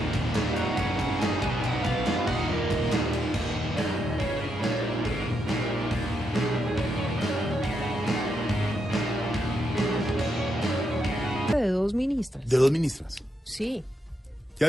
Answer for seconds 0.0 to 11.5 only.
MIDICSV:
0, 0, Header, 1, 6, 480
1, 0, Start_track
1, 0, Key_signature, -6, "minor"
1, 0, Tempo, 427960
1, 1823, Time_signature, 4, 2, 24, 8
1, 12928, End_track
2, 0, Start_track
2, 0, Title_t, "Lead electric guitar"
2, 0, Program_c, 0, 29
2, 608, Note_on_c, 0, 82, 97
2, 838, Note_off_c, 0, 82, 0
2, 852, Note_on_c, 0, 78, 110
2, 1335, Note_on_c, 0, 80, 92
2, 1352, Note_off_c, 0, 78, 0
2, 1804, Note_on_c, 0, 78, 107
2, 1833, Note_off_c, 0, 80, 0
2, 2040, Note_off_c, 0, 78, 0
2, 2045, Note_on_c, 0, 77, 96
2, 2547, Note_off_c, 0, 77, 0
2, 2552, Note_on_c, 0, 78, 88
2, 2785, Note_off_c, 0, 78, 0
2, 2790, Note_on_c, 0, 75, 76
2, 3234, Note_off_c, 0, 75, 0
2, 4223, Note_on_c, 0, 75, 95
2, 4691, Note_off_c, 0, 75, 0
2, 4698, Note_on_c, 0, 73, 80
2, 4931, Note_off_c, 0, 73, 0
2, 4936, Note_on_c, 0, 70, 74
2, 5173, Note_off_c, 0, 70, 0
2, 5178, Note_on_c, 0, 73, 86
2, 5410, Note_off_c, 0, 73, 0
2, 5414, Note_on_c, 0, 70, 77
2, 5654, Note_off_c, 0, 70, 0
2, 5669, Note_on_c, 0, 70, 101
2, 6602, Note_off_c, 0, 70, 0
2, 7110, Note_on_c, 0, 68, 87
2, 7343, Note_off_c, 0, 68, 0
2, 7344, Note_on_c, 0, 70, 83
2, 7464, Note_off_c, 0, 70, 0
2, 7476, Note_on_c, 0, 68, 87
2, 7576, Note_on_c, 0, 73, 86
2, 7590, Note_off_c, 0, 68, 0
2, 7691, Note_off_c, 0, 73, 0
2, 7696, Note_on_c, 0, 70, 79
2, 7826, Note_off_c, 0, 70, 0
2, 7826, Note_on_c, 0, 73, 87
2, 7932, Note_off_c, 0, 73, 0
2, 7937, Note_on_c, 0, 70, 96
2, 8055, Note_off_c, 0, 70, 0
2, 8059, Note_on_c, 0, 75, 85
2, 8172, Note_off_c, 0, 75, 0
2, 8172, Note_on_c, 0, 73, 88
2, 8289, Note_off_c, 0, 73, 0
2, 8293, Note_on_c, 0, 75, 92
2, 8418, Note_off_c, 0, 75, 0
2, 8427, Note_on_c, 0, 73, 86
2, 8545, Note_off_c, 0, 73, 0
2, 8550, Note_on_c, 0, 78, 89
2, 8671, Note_off_c, 0, 78, 0
2, 8671, Note_on_c, 0, 75, 83
2, 8766, Note_off_c, 0, 75, 0
2, 8770, Note_on_c, 0, 78, 80
2, 8897, Note_off_c, 0, 78, 0
2, 8905, Note_on_c, 0, 75, 80
2, 9013, Note_on_c, 0, 80, 98
2, 9024, Note_off_c, 0, 75, 0
2, 9138, Note_off_c, 0, 80, 0
2, 9142, Note_on_c, 0, 78, 85
2, 9260, Note_off_c, 0, 78, 0
2, 9260, Note_on_c, 0, 75, 93
2, 10195, Note_off_c, 0, 75, 0
2, 10939, Note_on_c, 0, 68, 91
2, 11168, Note_on_c, 0, 70, 82
2, 11176, Note_off_c, 0, 68, 0
2, 11274, Note_on_c, 0, 68, 88
2, 11294, Note_off_c, 0, 70, 0
2, 11402, Note_on_c, 0, 73, 102
2, 11407, Note_off_c, 0, 68, 0
2, 11527, Note_off_c, 0, 73, 0
2, 11527, Note_on_c, 0, 70, 93
2, 11647, Note_off_c, 0, 70, 0
2, 11652, Note_on_c, 0, 73, 84
2, 11764, Note_off_c, 0, 73, 0
2, 11764, Note_on_c, 0, 70, 95
2, 11875, Note_off_c, 0, 70, 0
2, 11880, Note_on_c, 0, 75, 92
2, 11996, Note_off_c, 0, 75, 0
2, 12001, Note_on_c, 0, 73, 89
2, 12122, Note_off_c, 0, 73, 0
2, 12122, Note_on_c, 0, 75, 85
2, 12230, Note_off_c, 0, 75, 0
2, 12230, Note_on_c, 0, 73, 100
2, 12348, Note_on_c, 0, 78, 92
2, 12364, Note_off_c, 0, 73, 0
2, 12479, Note_off_c, 0, 78, 0
2, 12483, Note_on_c, 0, 75, 84
2, 12591, Note_off_c, 0, 75, 0
2, 12591, Note_on_c, 0, 78, 88
2, 12739, Note_off_c, 0, 78, 0
2, 12739, Note_on_c, 0, 75, 90
2, 12845, Note_on_c, 0, 80, 102
2, 12859, Note_off_c, 0, 75, 0
2, 12928, Note_off_c, 0, 80, 0
2, 12928, End_track
3, 0, Start_track
3, 0, Title_t, "Lead electric guitar"
3, 0, Program_c, 1, 29
3, 632, Note_on_c, 1, 66, 82
3, 851, Note_off_c, 1, 66, 0
3, 871, Note_on_c, 1, 61, 84
3, 1314, Note_off_c, 1, 61, 0
3, 1352, Note_on_c, 1, 63, 91
3, 1794, Note_off_c, 1, 63, 0
3, 1828, Note_on_c, 1, 63, 80
3, 2049, Note_off_c, 1, 63, 0
3, 2056, Note_on_c, 1, 59, 72
3, 2506, Note_off_c, 1, 59, 0
3, 2576, Note_on_c, 1, 63, 67
3, 2784, Note_off_c, 1, 63, 0
3, 2826, Note_on_c, 1, 58, 65
3, 3253, Note_off_c, 1, 58, 0
3, 12928, End_track
4, 0, Start_track
4, 0, Title_t, "Distorted electric guitar"
4, 0, Program_c, 2, 30
4, 0, Note_on_c, 2, 39, 95
4, 0, Note_on_c, 2, 46, 96
4, 0, Note_on_c, 2, 51, 98
4, 608, Note_off_c, 2, 39, 0
4, 610, Note_off_c, 2, 51, 0
4, 620, Note_off_c, 2, 46, 0
4, 624, Note_on_c, 2, 51, 91
4, 641, Note_on_c, 2, 46, 80
4, 663, Note_on_c, 2, 39, 69
4, 849, Note_off_c, 2, 51, 0
4, 853, Note_off_c, 2, 39, 0
4, 857, Note_off_c, 2, 46, 0
4, 858, Note_on_c, 2, 42, 98
4, 879, Note_on_c, 2, 49, 114
4, 898, Note_on_c, 2, 54, 103
4, 1559, Note_off_c, 2, 49, 0
4, 1564, Note_on_c, 2, 47, 89
4, 1566, Note_off_c, 2, 42, 0
4, 1589, Note_off_c, 2, 54, 0
4, 1593, Note_on_c, 2, 54, 90
4, 1607, Note_on_c, 2, 59, 94
4, 2279, Note_off_c, 2, 47, 0
4, 2294, Note_off_c, 2, 54, 0
4, 2301, Note_off_c, 2, 59, 0
4, 2301, Note_on_c, 2, 47, 90
4, 2321, Note_on_c, 2, 54, 77
4, 2337, Note_on_c, 2, 59, 97
4, 2524, Note_on_c, 2, 39, 89
4, 2528, Note_off_c, 2, 47, 0
4, 2538, Note_off_c, 2, 54, 0
4, 2546, Note_off_c, 2, 59, 0
4, 2550, Note_on_c, 2, 46, 99
4, 2567, Note_on_c, 2, 51, 91
4, 3234, Note_off_c, 2, 39, 0
4, 3247, Note_on_c, 2, 39, 78
4, 3253, Note_off_c, 2, 46, 0
4, 3262, Note_off_c, 2, 51, 0
4, 3270, Note_on_c, 2, 46, 77
4, 3289, Note_on_c, 2, 51, 91
4, 3722, Note_off_c, 2, 39, 0
4, 3734, Note_off_c, 2, 46, 0
4, 3741, Note_on_c, 2, 39, 95
4, 3743, Note_off_c, 2, 51, 0
4, 4207, Note_off_c, 2, 39, 0
4, 4211, Note_on_c, 2, 42, 100
4, 4452, Note_off_c, 2, 42, 0
4, 4471, Note_on_c, 2, 39, 67
4, 4661, Note_off_c, 2, 39, 0
4, 4717, Note_on_c, 2, 49, 102
4, 5184, Note_off_c, 2, 49, 0
4, 5189, Note_on_c, 2, 46, 104
4, 5659, Note_off_c, 2, 46, 0
4, 5664, Note_on_c, 2, 44, 97
4, 5899, Note_off_c, 2, 44, 0
4, 5909, Note_on_c, 2, 39, 73
4, 6101, Note_off_c, 2, 39, 0
4, 6152, Note_on_c, 2, 46, 100
4, 6619, Note_on_c, 2, 39, 105
4, 6624, Note_off_c, 2, 46, 0
4, 7098, Note_off_c, 2, 39, 0
4, 7105, Note_on_c, 2, 47, 100
4, 7341, Note_off_c, 2, 47, 0
4, 7362, Note_on_c, 2, 39, 71
4, 7548, Note_off_c, 2, 39, 0
4, 7608, Note_on_c, 2, 39, 102
4, 8064, Note_off_c, 2, 39, 0
4, 8068, Note_on_c, 2, 42, 112
4, 8303, Note_off_c, 2, 42, 0
4, 8326, Note_on_c, 2, 39, 70
4, 8510, Note_off_c, 2, 39, 0
4, 8559, Note_on_c, 2, 49, 105
4, 9027, Note_off_c, 2, 49, 0
4, 9032, Note_on_c, 2, 46, 114
4, 9504, Note_off_c, 2, 46, 0
4, 9513, Note_on_c, 2, 44, 107
4, 9744, Note_off_c, 2, 44, 0
4, 9758, Note_on_c, 2, 39, 72
4, 9946, Note_off_c, 2, 39, 0
4, 9987, Note_on_c, 2, 46, 108
4, 10456, Note_on_c, 2, 39, 97
4, 10461, Note_off_c, 2, 46, 0
4, 10928, Note_on_c, 2, 47, 94
4, 10935, Note_off_c, 2, 39, 0
4, 11171, Note_off_c, 2, 47, 0
4, 11177, Note_on_c, 2, 39, 68
4, 11374, Note_off_c, 2, 39, 0
4, 11418, Note_on_c, 2, 39, 99
4, 11895, Note_off_c, 2, 39, 0
4, 11901, Note_on_c, 2, 42, 104
4, 12133, Note_off_c, 2, 42, 0
4, 12138, Note_on_c, 2, 39, 72
4, 12334, Note_off_c, 2, 39, 0
4, 12383, Note_on_c, 2, 49, 111
4, 12857, Note_off_c, 2, 49, 0
4, 12871, Note_on_c, 2, 46, 106
4, 12928, Note_off_c, 2, 46, 0
4, 12928, End_track
5, 0, Start_track
5, 0, Title_t, "Picked electric bass"
5, 0, Program_c, 3, 34
5, 152, Note_on_c, 3, 27, 87
5, 326, Note_off_c, 3, 27, 0
5, 395, Note_on_c, 3, 27, 99
5, 568, Note_off_c, 3, 27, 0
5, 635, Note_on_c, 3, 29, 90
5, 808, Note_off_c, 3, 29, 0
5, 875, Note_on_c, 3, 30, 90
5, 1048, Note_off_c, 3, 30, 0
5, 1112, Note_on_c, 3, 30, 84
5, 1286, Note_off_c, 3, 30, 0
5, 1355, Note_on_c, 3, 30, 98
5, 1528, Note_off_c, 3, 30, 0
5, 1599, Note_on_c, 3, 35, 95
5, 1770, Note_off_c, 3, 35, 0
5, 1836, Note_on_c, 3, 35, 105
5, 2009, Note_off_c, 3, 35, 0
5, 2074, Note_on_c, 3, 35, 99
5, 2247, Note_off_c, 3, 35, 0
5, 2315, Note_on_c, 3, 41, 97
5, 2488, Note_off_c, 3, 41, 0
5, 2557, Note_on_c, 3, 27, 89
5, 2730, Note_off_c, 3, 27, 0
5, 2787, Note_on_c, 3, 27, 97
5, 2963, Note_off_c, 3, 27, 0
5, 3034, Note_on_c, 3, 27, 93
5, 3208, Note_off_c, 3, 27, 0
5, 3267, Note_on_c, 3, 27, 95
5, 3621, Note_off_c, 3, 27, 0
5, 3760, Note_on_c, 3, 27, 90
5, 4200, Note_off_c, 3, 27, 0
5, 4240, Note_on_c, 3, 30, 92
5, 4457, Note_off_c, 3, 30, 0
5, 4469, Note_on_c, 3, 27, 75
5, 4692, Note_off_c, 3, 27, 0
5, 4712, Note_on_c, 3, 37, 89
5, 5157, Note_off_c, 3, 37, 0
5, 5184, Note_on_c, 3, 34, 94
5, 5633, Note_off_c, 3, 34, 0
5, 5676, Note_on_c, 3, 32, 90
5, 5896, Note_off_c, 3, 32, 0
5, 5905, Note_on_c, 3, 27, 82
5, 6130, Note_off_c, 3, 27, 0
5, 6148, Note_on_c, 3, 34, 98
5, 6596, Note_off_c, 3, 34, 0
5, 6638, Note_on_c, 3, 27, 90
5, 7081, Note_off_c, 3, 27, 0
5, 7117, Note_on_c, 3, 35, 101
5, 7337, Note_off_c, 3, 35, 0
5, 7367, Note_on_c, 3, 27, 74
5, 7583, Note_off_c, 3, 27, 0
5, 7598, Note_on_c, 3, 27, 97
5, 8041, Note_off_c, 3, 27, 0
5, 8095, Note_on_c, 3, 30, 102
5, 8307, Note_off_c, 3, 30, 0
5, 8339, Note_on_c, 3, 27, 78
5, 8549, Note_off_c, 3, 27, 0
5, 8570, Note_on_c, 3, 37, 90
5, 9007, Note_off_c, 3, 37, 0
5, 9054, Note_on_c, 3, 34, 101
5, 9489, Note_off_c, 3, 34, 0
5, 9524, Note_on_c, 3, 32, 87
5, 9741, Note_off_c, 3, 32, 0
5, 9780, Note_on_c, 3, 27, 84
5, 9989, Note_off_c, 3, 27, 0
5, 9996, Note_on_c, 3, 34, 93
5, 10439, Note_off_c, 3, 34, 0
5, 10491, Note_on_c, 3, 27, 83
5, 10927, Note_off_c, 3, 27, 0
5, 10959, Note_on_c, 3, 35, 95
5, 11177, Note_off_c, 3, 35, 0
5, 11197, Note_on_c, 3, 27, 69
5, 11416, Note_off_c, 3, 27, 0
5, 11439, Note_on_c, 3, 27, 89
5, 11880, Note_off_c, 3, 27, 0
5, 11923, Note_on_c, 3, 30, 93
5, 12139, Note_off_c, 3, 30, 0
5, 12152, Note_on_c, 3, 27, 70
5, 12373, Note_off_c, 3, 27, 0
5, 12389, Note_on_c, 3, 37, 86
5, 12834, Note_off_c, 3, 37, 0
5, 12868, Note_on_c, 3, 34, 95
5, 12928, Note_off_c, 3, 34, 0
5, 12928, End_track
6, 0, Start_track
6, 0, Title_t, "Drums"
6, 150, Note_on_c, 9, 36, 80
6, 151, Note_on_c, 9, 51, 76
6, 164, Note_on_c, 9, 38, 32
6, 262, Note_off_c, 9, 36, 0
6, 263, Note_off_c, 9, 51, 0
6, 276, Note_off_c, 9, 38, 0
6, 383, Note_on_c, 9, 51, 108
6, 397, Note_on_c, 9, 38, 105
6, 496, Note_off_c, 9, 51, 0
6, 509, Note_off_c, 9, 38, 0
6, 630, Note_on_c, 9, 51, 80
6, 742, Note_off_c, 9, 51, 0
6, 863, Note_on_c, 9, 51, 105
6, 867, Note_on_c, 9, 36, 84
6, 975, Note_off_c, 9, 51, 0
6, 980, Note_off_c, 9, 36, 0
6, 1109, Note_on_c, 9, 36, 83
6, 1114, Note_on_c, 9, 51, 77
6, 1222, Note_off_c, 9, 36, 0
6, 1226, Note_off_c, 9, 51, 0
6, 1246, Note_on_c, 9, 38, 35
6, 1358, Note_off_c, 9, 38, 0
6, 1361, Note_on_c, 9, 51, 98
6, 1374, Note_on_c, 9, 38, 122
6, 1473, Note_off_c, 9, 51, 0
6, 1486, Note_off_c, 9, 38, 0
6, 1593, Note_on_c, 9, 36, 107
6, 1596, Note_on_c, 9, 51, 74
6, 1705, Note_off_c, 9, 36, 0
6, 1708, Note_off_c, 9, 51, 0
6, 1835, Note_on_c, 9, 51, 99
6, 1947, Note_off_c, 9, 51, 0
6, 2069, Note_on_c, 9, 51, 68
6, 2070, Note_on_c, 9, 36, 80
6, 2082, Note_on_c, 9, 38, 31
6, 2181, Note_off_c, 9, 51, 0
6, 2182, Note_off_c, 9, 36, 0
6, 2195, Note_off_c, 9, 38, 0
6, 2306, Note_on_c, 9, 51, 98
6, 2320, Note_on_c, 9, 38, 104
6, 2418, Note_off_c, 9, 51, 0
6, 2432, Note_off_c, 9, 38, 0
6, 2548, Note_on_c, 9, 49, 100
6, 2550, Note_on_c, 9, 36, 103
6, 2660, Note_off_c, 9, 49, 0
6, 2662, Note_off_c, 9, 36, 0
6, 3031, Note_on_c, 9, 36, 81
6, 3034, Note_on_c, 9, 51, 75
6, 3143, Note_off_c, 9, 36, 0
6, 3146, Note_off_c, 9, 51, 0
6, 3172, Note_on_c, 9, 38, 34
6, 3267, Note_on_c, 9, 51, 108
6, 3280, Note_off_c, 9, 38, 0
6, 3280, Note_on_c, 9, 38, 121
6, 3379, Note_off_c, 9, 51, 0
6, 3393, Note_off_c, 9, 38, 0
6, 3513, Note_on_c, 9, 51, 78
6, 3625, Note_off_c, 9, 51, 0
6, 3745, Note_on_c, 9, 57, 107
6, 3747, Note_on_c, 9, 36, 106
6, 3858, Note_off_c, 9, 57, 0
6, 3860, Note_off_c, 9, 36, 0
6, 4230, Note_on_c, 9, 46, 59
6, 4243, Note_on_c, 9, 38, 102
6, 4342, Note_off_c, 9, 46, 0
6, 4355, Note_off_c, 9, 38, 0
6, 4709, Note_on_c, 9, 36, 93
6, 4712, Note_on_c, 9, 46, 54
6, 4822, Note_off_c, 9, 36, 0
6, 4824, Note_off_c, 9, 46, 0
6, 5189, Note_on_c, 9, 46, 56
6, 5203, Note_on_c, 9, 38, 108
6, 5301, Note_off_c, 9, 46, 0
6, 5315, Note_off_c, 9, 38, 0
6, 5663, Note_on_c, 9, 46, 56
6, 5665, Note_on_c, 9, 36, 97
6, 5775, Note_off_c, 9, 46, 0
6, 5777, Note_off_c, 9, 36, 0
6, 6146, Note_on_c, 9, 46, 52
6, 6159, Note_on_c, 9, 38, 104
6, 6258, Note_off_c, 9, 46, 0
6, 6271, Note_off_c, 9, 38, 0
6, 6629, Note_on_c, 9, 36, 102
6, 6631, Note_on_c, 9, 46, 55
6, 6741, Note_off_c, 9, 36, 0
6, 6744, Note_off_c, 9, 46, 0
6, 7117, Note_on_c, 9, 46, 55
6, 7130, Note_on_c, 9, 38, 106
6, 7229, Note_off_c, 9, 46, 0
6, 7242, Note_off_c, 9, 38, 0
6, 7599, Note_on_c, 9, 36, 100
6, 7604, Note_on_c, 9, 46, 55
6, 7711, Note_off_c, 9, 36, 0
6, 7716, Note_off_c, 9, 46, 0
6, 8084, Note_on_c, 9, 46, 60
6, 8097, Note_on_c, 9, 38, 94
6, 8196, Note_off_c, 9, 46, 0
6, 8209, Note_off_c, 9, 38, 0
6, 8563, Note_on_c, 9, 36, 102
6, 8563, Note_on_c, 9, 46, 61
6, 8675, Note_off_c, 9, 46, 0
6, 8676, Note_off_c, 9, 36, 0
6, 9046, Note_on_c, 9, 46, 58
6, 9059, Note_on_c, 9, 38, 112
6, 9158, Note_off_c, 9, 46, 0
6, 9171, Note_off_c, 9, 38, 0
6, 9526, Note_on_c, 9, 36, 108
6, 9527, Note_on_c, 9, 46, 54
6, 9638, Note_off_c, 9, 36, 0
6, 9639, Note_off_c, 9, 46, 0
6, 10006, Note_on_c, 9, 46, 51
6, 10019, Note_on_c, 9, 38, 110
6, 10118, Note_off_c, 9, 46, 0
6, 10132, Note_off_c, 9, 38, 0
6, 10479, Note_on_c, 9, 36, 103
6, 10479, Note_on_c, 9, 46, 57
6, 10591, Note_off_c, 9, 36, 0
6, 10591, Note_off_c, 9, 46, 0
6, 10956, Note_on_c, 9, 46, 57
6, 10969, Note_on_c, 9, 38, 110
6, 11068, Note_off_c, 9, 46, 0
6, 11082, Note_off_c, 9, 38, 0
6, 11207, Note_on_c, 9, 38, 58
6, 11314, Note_on_c, 9, 36, 88
6, 11320, Note_off_c, 9, 38, 0
6, 11426, Note_off_c, 9, 36, 0
6, 11430, Note_on_c, 9, 57, 90
6, 11431, Note_on_c, 9, 36, 93
6, 11542, Note_off_c, 9, 57, 0
6, 11543, Note_off_c, 9, 36, 0
6, 11905, Note_on_c, 9, 46, 58
6, 11918, Note_on_c, 9, 38, 100
6, 12017, Note_off_c, 9, 46, 0
6, 12030, Note_off_c, 9, 38, 0
6, 12388, Note_on_c, 9, 46, 54
6, 12389, Note_on_c, 9, 36, 102
6, 12501, Note_off_c, 9, 36, 0
6, 12501, Note_off_c, 9, 46, 0
6, 12868, Note_on_c, 9, 46, 59
6, 12882, Note_on_c, 9, 38, 110
6, 12928, Note_off_c, 9, 38, 0
6, 12928, Note_off_c, 9, 46, 0
6, 12928, End_track
0, 0, End_of_file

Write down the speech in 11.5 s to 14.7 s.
de dos ministras. De dos ministras. Sí. Ya